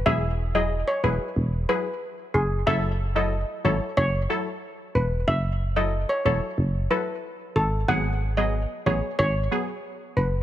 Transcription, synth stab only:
\new Staff \with { instrumentName = "Synth stab" } { \time 4/4 \key fis \dorian \tempo 4 = 92 <fis e' gis'>8. <fis e' gis'>8. <fis e' gis'>8 r8 <fis e' gis'>16 r4 r16 | <fis e' a'>8. <fis e' a'>8. <fis e' a'>8 r8 <fis e' a'>16 r4 r16 | r8. <fis e' a'>8. <fis e' a'>8 r8 <fis e' a'>16 r4 r16 | <fis b gis'>8. <fis b gis'>8. <fis b gis'>8 r8 <fis b gis'>16 r4 r16 | }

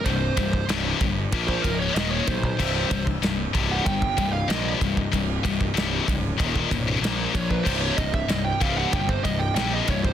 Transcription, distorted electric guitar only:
\new Staff \with { instrumentName = "Distorted electric guitar" } { \clef bass \time 4/4 \key c \phrygian \tempo 4 = 95 <c, g,>8 <c, g,>8 <c, g, c>8 <c, g,>8 <bes, f bes>8 <bes, f>8 <ees, bes, ees>8 <ees, bes,>8 | <c, g, c>8 <c, g,>8 <c, g,>8 <c, g, c>8 <c, g,>8 <c, g,>8 <c, g, c>8 <c, g,>8 | <c, g,>8 <c, g,>8 <c, g, c>8 <c, g,>8 <ees, bes, ees>8 <ees, bes,>8 <bes, f bes>8 <bes, f>8 | <c, g, c>8 <c, g,>8 <c, g,>8 <c, g, c>8 <c, g,>8 <c, g,>8 <c, g, c>8 <c, g,>8 | }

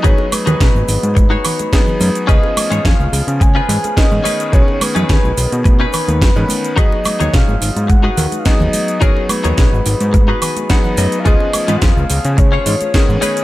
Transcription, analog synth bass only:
\new Staff \with { instrumentName = "Analog synth bass" } { \clef bass \time 4/4 \key gis \dorian \tempo 4 = 107 gis,,16 r8 dis,16 b,,16 gis,,16 gis,,16 gis,8 r4 r16 fis,16 r16 | cis,16 r8 gis,16 eis,16 cis,16 cis,16 cis8 r16 gis,16 r8 gis,16 r8 | b,,16 r8 fis,16 dis,16 b,,16 b,,16 b,8 r8 dis,16 fis,16 gis,16 r8 | gis,,16 r8 dis,16 b,,16 gis,,16 gis,,16 gis,8 r16 dis,16 r8 dis,16 r8 |
gis,,16 r8 dis,16 b,,16 gis,,16 gis,,16 gis,8 r4 r16 fis,16 r16 | cis,16 r8 gis,16 eis,16 cis,16 cis,16 cis8 r16 gis,16 r8 gis,16 r8 | }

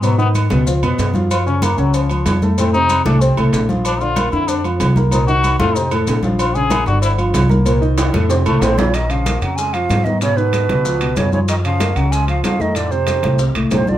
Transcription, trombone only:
\new Staff \with { instrumentName = "Trombone" } { \clef bass \time 4/4 \key bes \minor \tempo 4 = 189 ges8 ces'8 r2. | f'8 des'8 bes8 ges8 f4. r8 | c'8 ees'4 d'8 c'8 r4. | d'8 f'4 e'8 d'8 r4. |
ees'8 ges'4 f'8 ees'8 r4. | f'8 aes'4 ges'8 e'8 r4. | r2 r8 a8 c'8 des8 | ees8 f4 ges8 aes8 f4 ees8 |
des8 ces2~ ces8 des8 des8 | ees8 f4 ges8 aes8 f8 f8 ees8 | d8 c4. r4 c8 d8 | }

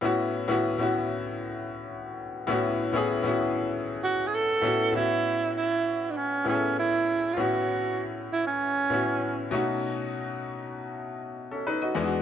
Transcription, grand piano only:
\new Staff \with { instrumentName = "Grand piano" } { \time 4/4 \key a \major \tempo 4 = 98 << { r1 | r1 | r1 | r1 |
r2 r8. <cis' a'>16 <dis' b'>16 <fis' dis''>8 r16 | } \\ { <a, b cis' e' fis'>8. <a, b cis' e' fis'>8 <a, b cis' e' fis'>4.~ <a, b cis' e' fis'>16 r4 | <a, b cis' e' fis'>8. <a, b cis' e' gis'>8 <a, b cis' e' fis'>4.~ <a, b cis' e' fis'>16 r8 <a, b cis' e' fis'>8 | <a, b cis' e' fis'>4.~ <a, b cis' e' fis'>16 r8. <a, b cis' e' gis' a'>4~ <a, b cis' e' gis' a'>16 r16 | <a, b cis' e' fis'>4.~ <a, b cis' e' fis'>16 r8. <a, b cis' e' fis'>4 <b, a cis' dis' fis'>8~ |
<b, a cis' dis' fis'>4~ <b, a cis' dis' fis'>16 r2 r16 <e, gis b d' e' fis'>8 | } >> }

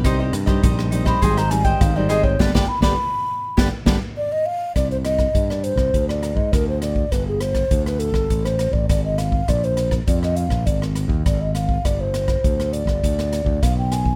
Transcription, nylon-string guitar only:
\new Staff \with { instrumentName = "Nylon-string guitar" } { \clef bass \time 4/4 \key c \minor \tempo 4 = 102 << { <g c' ees'>8 r16 <g c' ees'>8. <g c' ees'>8 <g c' ees'>16 r16 <g c' ees'>8. <g c' ees'>8. | <d g b>16 <d g b>16 r16 <d g b>16 r4 <d g b>16 r16 <d g b>16 r4 r16 | r1 | r1 |
r1 | r1 | } \\ { c4 g,4 aes,4 ees4 | r1 | r1 | r1 |
r1 | r1 | } >> }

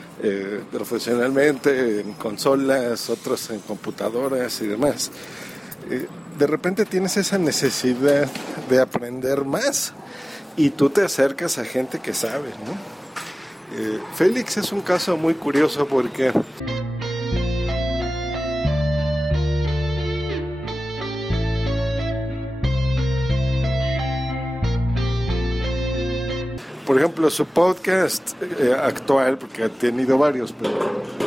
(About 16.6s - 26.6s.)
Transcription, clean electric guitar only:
\new Staff \with { instrumentName = "Clean electric guitar" } { \time 6/8 \key bes \lydian \tempo 4. = 60 bes,8 c'8 f'8 c'8 f'8 c'8 | d8 d'8 f'8 d'8 f'8 d'8 | a,8 cis'8 e'8 cis'8 e'8 cis'8 | c8 c'8 e'8 bes16 c'16 e'8 c'8 |
bes,8 c'8 f'8 c'8 f'8 c'8 | }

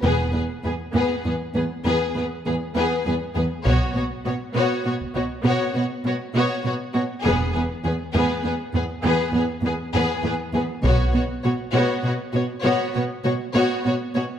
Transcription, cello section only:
\new Staff \with { instrumentName = "Cello section" } { \clef bass \time 12/8 \key e \major \tempo 4. = 67 e,8 e,8 e,8 e,8 e,8 e,8 e,8 e,8 e,8 e,8 e,8 e,8 | b,8 b,8 b,8 b,8 b,8 b,8 b,8 b,8 b,8 b,8 b,8 b,8 | e,8 e,8 e,8 e,8 e,8 e,8 e,8 e,8 e,8 e,8 e,8 e,8 | b,8 b,8 b,8 b,8 b,8 b,8 b,8 b,8 b,8 b,8 b,8 b,8 | }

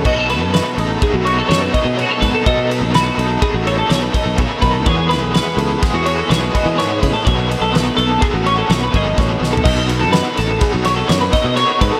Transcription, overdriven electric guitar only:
\new Staff \with { instrumentName = "Overdriven electric guitar" } { \time 5/4 \key b \mixolydian \tempo 4 = 125 <b, fis a dis' a'>8 <a dis' a'>8 <b, fis a dis' a'>8 <a dis' a'>8 <fis a dis' a'>8 <b, fis a dis' a'>8 <fis a dis' a'>8 <a dis' a'>8 <b, fis a dis' a'>8 <a dis' a'>8 | <b, fis a dis' a'>8 <a dis' a'>8 <b, fis a dis' a'>8 <a dis' a'>8 <fis a dis' a'>8 <b, fis a dis' a'>8 <fis a dis' a'>8 <a dis' a'>8 <b, fis a dis' a'>8 <a dis' a'>8 | <e gis b e' gis'>8 <b e' gis'>8 <e gis b e' gis'>8 <b e' gis'>8 <gis b e' gis'>8 <e gis b e' gis'>8 <gis b e' gis'>8 <b e' gis'>8 <e gis b e' gis'>8 <b e' gis'>8 | <b, dis fis b dis' a'>8 <fis b dis' a'>8 <b, dis fis b dis' a'>8 <fis b dis' a'>8 <fis b dis' a'>8 <b, dis fis b dis' a'>8 <fis b dis' a'>8 <fis b dis' a'>8 <b, dis fis b dis' a'>8 <fis b dis' a'>8 |
<b, dis fis b dis' a'>8 <fis b dis' a'>8 <b, dis fis b dis' a'>8 <fis b dis' a'>8 <fis b dis' a'>8 <b, dis fis b dis' a'>8 <fis b dis' a'>8 <fis b dis' a'>8 <b, dis fis b dis' a'>8 <fis b dis' a'>8 | }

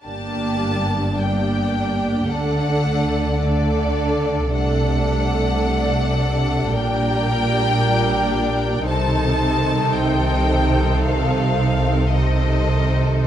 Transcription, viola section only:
\new Staff \with { instrumentName = "Viola section" } { \time 4/4 \key g \minor \tempo 4 = 55 <bes d'>4 <bes d'>4 <a d'>4 <a d'>4 | <a d'>2 <g d'>2 | <ees ees'>2. <ees ees'>4 | }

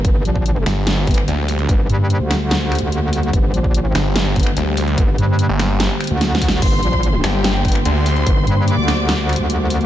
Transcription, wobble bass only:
\new Staff \with { instrumentName = "Wobble bass" } { \clef bass \time 4/4 \key g \minor \tempo 4 = 146 g,,8 bes,,4 r4 g,,8 r4 | g,,8 g,8. d,4. d,4~ d,16 | g,,8 bes,,4 r4 g,,8 r4 | g,,8 g,8. r4. d,4~ d,16 |
g,,8 bes,,4 r4 g,,8 r4 | g,,8 g,8. d,4. d,4~ d,16 | }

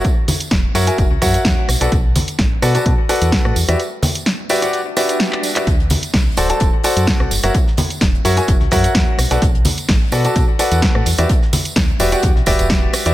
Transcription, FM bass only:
\new Staff \with { instrumentName = "FM bass" } { \clef bass \time 4/4 \key e \minor \tempo 4 = 128 r4 e,,16 r16 fis,16 r16 fis,,16 cis,16 fis,16 r16 e,16 r16 b,,16 b,,16 | b,,8 r8 a,,16 r16 b,16 r16 b,16 r8 e,16 r16 a,16 e,16 e,16 | r1 | d,8 r8 c,16 r16 d,,16 r16 d,,16 r8 fis,16 r16 c,16 fis,,16 fis,,16 |
r4 e,,16 r16 fis,16 r16 fis,,16 cis,16 fis,16 r16 e,16 r16 b,,16 b,,16 | b,,8 r8 a,,16 r16 b,16 r16 b,16 r8 e,16 r16 a,16 e,16 e,16 | r4 d,16 r16 e,,16 r16 e,16 b,,16 e,,16 e,,8 r8 e,16 | }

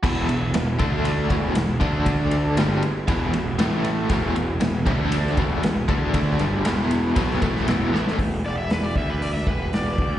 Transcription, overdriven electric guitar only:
\new Staff \with { instrumentName = "Overdriven electric guitar" } { \clef bass \time 4/4 \key e \mixolydian \tempo 4 = 118 <e, b, e>8 <e, b,>8 <e, b,>8 <d a d'>4 <e, b, e>8 <e, b,>8 <d a d'>8~ | <d a d'>4 <g, d g>8 r8 <e, b, e>8 <e, b,>8 <a, e a>4 | <e, b, e>8 <e, b,>8 <e, b,>8 <d a d'>4 <e, b, e>8 <e, b,>8 <d a d'>8 | <d a d'>8 <g, d g>8 <e, b, e>4 <b, fis b>8 <a, e a>8 <e, b, e>8 <a, e a>8 |
r1 | }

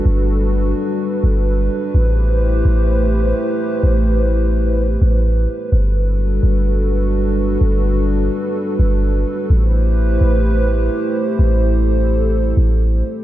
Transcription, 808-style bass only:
\new Staff \with { instrumentName = "808-style bass" } { \clef bass \time 4/4 \key a \dorian \tempo 4 = 127 g,,4. r4 g,,4 r8 | a,,4. a,,4. r4 | a,,2~ a,,8 a,,4 r8 | g,,4. g,,2~ g,,8 |
g,,4. r4 g,,4 r8 | a,,4. a,,4. r4 | a,,2~ a,,8 a,,4 r8 | }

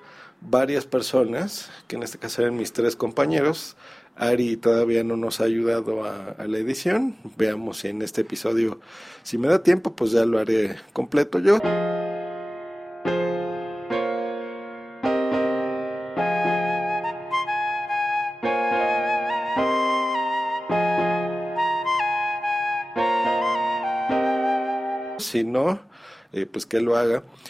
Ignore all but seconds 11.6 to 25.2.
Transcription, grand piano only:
\new Staff \with { instrumentName = "Grand piano" } { \time 4/4 \key f \minor \tempo 4 = 106 <f f' aes' ees''>4. r4 <f f' aes' c''>4 r8 | <bes f' c'' des''>4. r8 <c' g' bes' ees''>8 <c' g' bes' ees''>4 r8 | <f f' aes' ees''>8 <f f' aes' ees''>4. r2 | <bes f' c'' des''>8 <bes f' c'' des'' ees''>4. <c' g' bes' ees''>4. r8 |
<f f' aes' ees''>8 <f f' aes' ees''>4. r2 | <bes f' c'' des''>8 <bes f' c'' ees''>4. <c' g' bes' ees''>4. r8 | }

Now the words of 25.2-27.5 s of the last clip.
Si no, eh, pues que lo haga.